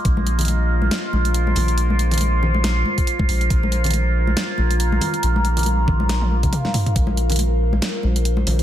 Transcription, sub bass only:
0.05 A#1
1.13 A#1
1.56 A#1
3.29 A#1
3.50 A#1
4.58 A#1
5.23 A#1
5.88 A#1
6.96 A#1
8.04 A#1
8.47 A#1

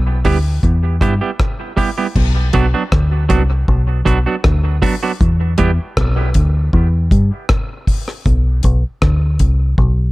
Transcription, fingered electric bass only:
Already playing: B1
0.26 D2
0.64 E2
1.01 G2
2.16 B1
2.55 B1
2.93 D2
3.31 C2
3.68 B1
4.07 B1
4.45 D2
5.21 E2
5.60 E2
5.98 B1
6.36 D2
6.74 E2
7.12 G2
8.26 B1
8.65 B1
9.03 D2
9.40 C2
9.78 B1

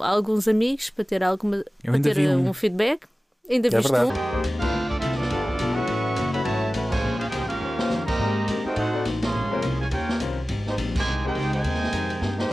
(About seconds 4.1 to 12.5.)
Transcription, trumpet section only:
4.14 D#4 G#4 C5 G5
4.59 D4 A4 C5 F5
4.89 C4 F4 A4 D5
4.99 C4 F4 A4 E5
5.16 B3 F4 A4 D5
5.74 B4 E5 F#5 C#6
6.31 F#4 C#5 E5 B5
6.43 F#4 C#5 E5 A5
6.91 F4 C5 C#5 G#5
7.18 C#4 G#4 C5 F5
7.29 D#4 G#4 C5 G5
7.47 C#4 G4 A#4 F5
8.05 G4 C5 D#5 A#5
8.64 D#4 A#4 C5 G5
8.77 D#4 A4 C5 F#5
9.24 G#4 C#5 F5 C6
9.80 F4 C5 C#5 G#5
9.92 F4 A#4 C#5 G5
10.98 D#4 G4 C5 G#5
11.27 D#4 G#4 C5 G5
11.54 D#4 C5 G5 G#5

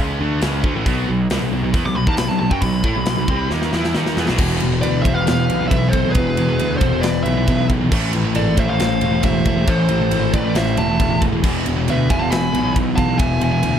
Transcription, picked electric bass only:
Already playing: C#2
0.21 D2
0.42 C#2
0.64 D2
0.75 A1
0.86 B1
1.08 B1
1.31 C2
1.41 B1
1.52 B1
1.63 B1
1.74 E2
1.86 B1
1.97 B1
2.07 D#2
2.20 B1
2.30 B1
2.42 B1
2.51 F#2
2.62 B1
2.84 A2
2.96 B1
3.07 B1
3.18 B1
3.28 C2
3.51 D#2
3.73 E2
3.96 D#2
4.17 E2
4.29 B1
4.39 E1
4.63 E1
4.84 D2
5.06 E1
5.28 E1
5.50 B1
5.71 B1
6.15 E1
6.38 E1
6.61 D2
6.81 E1
7.04 E1
7.26 B1
7.48 B1
7.92 A1
8.15 A1
8.36 G#1
8.58 A1
8.81 A1
9.02 E1
9.24 E1
9.68 A1
9.91 A1
10.13 G#1
10.34 A1
10.57 A1
10.79 E1
11.00 E1
11.44 E1
11.67 E1
11.89 D2
12.10 E1
12.32 E1
12.54 B1
12.76 B1
13.20 E1
13.42 E1
13.64 D2

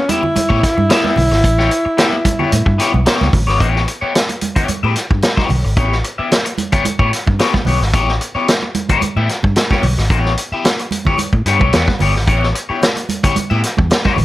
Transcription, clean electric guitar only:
0.09 B3 E4 G4 E5
0.23 muted clean electric guitar stroke
0.35 muted clean electric guitar stroke
0.49 B3 E4 G4 C#5
0.62 muted clean electric guitar stroke
0.77 muted clean electric guitar stroke
0.89 B3 E4 G4 E5
1.16 muted clean electric guitar stroke
1.32 muted clean electric guitar stroke
1.44 muted clean electric guitar stroke
1.58 B3 E4 G4 C#5
1.71 muted clean electric guitar stroke
1.85 muted clean electric guitar stroke
1.97 B3 E4 G4 E5
2.25 muted clean electric guitar stroke
2.39 B3 E4 G4 C#5
2.52 muted clean electric guitar stroke
2.66 muted clean electric guitar stroke
2.78 B3 E4 G4 C#5
2.93 muted clean electric guitar stroke
3.06 B3 E4 G4 C#5
3.33 muted clean electric guitar stroke
3.47 B3 E4 G4 C#5
3.60 B3 E4 G4 C#5
3.87 muted clean electric guitar stroke
4.01 B3 E4 G4 C#5
4.15 muted clean electric guitar stroke
4.29 muted clean electric guitar stroke
4.56 B3 E4 G4 C#5
4.69 muted clean electric guitar stroke
4.83 B3 E4 G4 E5
4.95 muted clean electric guitar stroke
5.11 muted clean electric guitar stroke
5.23 muted clean electric guitar stroke
5.37 B3 E4 G4 C#5
5.50 muted clean electric guitar stroke
5.65 muted clean electric guitar stroke
5.77 B3 E4 G4 C#5
6.04 muted clean electric guitar stroke
6.18 B3 E4 G4 E5
6.32 muted clean electric guitar stroke
6.45 muted clean electric guitar stroke
6.72 B3 E4 G4 C#5
6.86 muted clean electric guitar stroke
6.99 B3 E4 G4 C#5
7.12 muted clean electric guitar stroke
7.27 muted clean electric guitar stroke
7.39 B3 E4 G4 C#5
7.54 muted clean electric guitar stroke
7.66 B3 E4 G4 C#5
7.81 muted clean electric guitar stroke
7.93 B3 E4 G4 C#5
8.21 muted clean electric guitar stroke
8.35 B3 E4 G4 C#5
8.48 muted clean electric guitar stroke
8.63 muted clean electric guitar stroke
8.89 B3 E4 G4 C#5
9.02 muted clean electric guitar stroke
9.17 B3 E4 G4 E5
9.30 muted clean electric guitar stroke
9.44 muted clean electric guitar stroke
9.57 muted clean electric guitar stroke
9.71 B3 E4 G4 C#5
9.84 muted clean electric guitar stroke
9.99 muted clean electric guitar stroke
10.10 B3 E4 G4 C#5
10.38 muted clean electric guitar stroke
10.52 B3 E4 G4 E5
10.66 muted clean electric guitar stroke
10.80 muted clean electric guitar stroke
11.07 B3 E4 G4 C#5
11.19 muted clean electric guitar stroke
11.33 muted clean electric guitar stroke
11.46 B3 E4 G4 C#5
11.61 B3 E4 G4 C#5
11.73 B3 E4 G4 C#5
11.88 muted clean electric guitar stroke
12.00 B3 E4 G4 C#5
12.15 muted clean electric guitar stroke
12.27 B3 E4 G4 C#5
12.54 muted clean electric guitar stroke
12.69 B3 E4 G4 C#5
12.82 muted clean electric guitar stroke
12.96 muted clean electric guitar stroke
13.24 B3 E4 G4 C#5
13.36 muted clean electric guitar stroke
13.50 B3 E4 G4 E5
13.63 muted clean electric guitar stroke
13.78 muted clean electric guitar stroke
13.91 muted clean electric guitar stroke
14.05 B3 E4 G4 C#5
14.17 muted clean electric guitar stroke

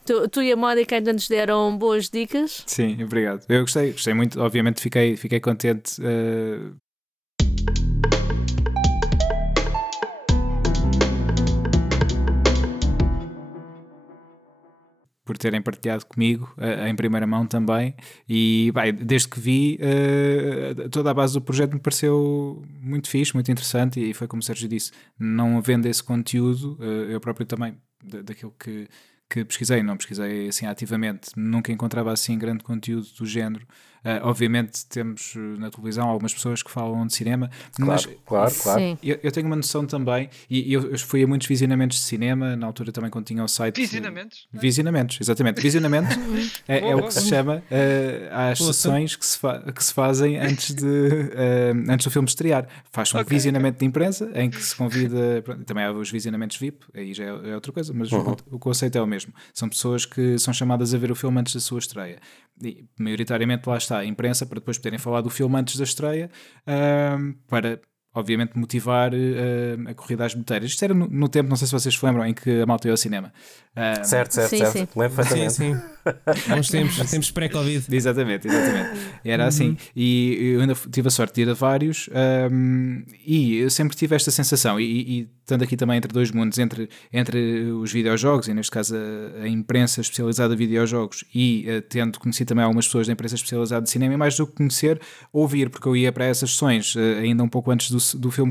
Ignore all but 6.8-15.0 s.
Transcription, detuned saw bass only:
7.40 E1
7.94 D1
8.30 B1
8.94 D1
9.38 D1
10.29 D1
10.83 C2
11.19 A1
11.83 C2
12.27 C2
12.82 C2
12.92 D1
13.00 E1

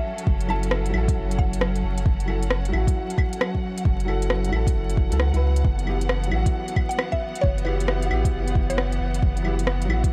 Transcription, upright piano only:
Already playing: F#3 E4 F#4
0.47 F#3 E4 A4
0.90 F#3 E4
0.98 A4
2.26 F#3 E4 A4
2.68 F#3 E4
2.77 F#4
4.05 F#3 E4 A4
4.48 F#3
4.52 E4
4.56 A4
5.10 F#3 E4 A4
5.32 F#3 E4
5.36 B4
5.85 F#3 E4 G4
6.27 F#3
6.31 E4 F#4
7.63 E4 F#4 G4
8.06 F#4
8.10 E4 G4
9.42 F#3 E4
9.46 G4
9.85 F#3
9.89 E4 F#4

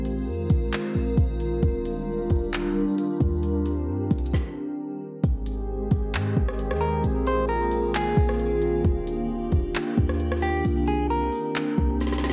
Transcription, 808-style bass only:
Already playing: A#1
0.28 F2
0.50 A#1
0.95 A#1
1.17 A#1
1.63 D#1
2.30 D#1
3.20 D#2
3.88 G2
4.11 C2
5.24 G#1
5.91 G#1
6.14 G#2
6.37 G#1
6.70 D#2
7.04 A#1
8.17 A#1
8.85 D#1
9.52 D#1
9.98 D#2
10.65 C2
11.78 C2

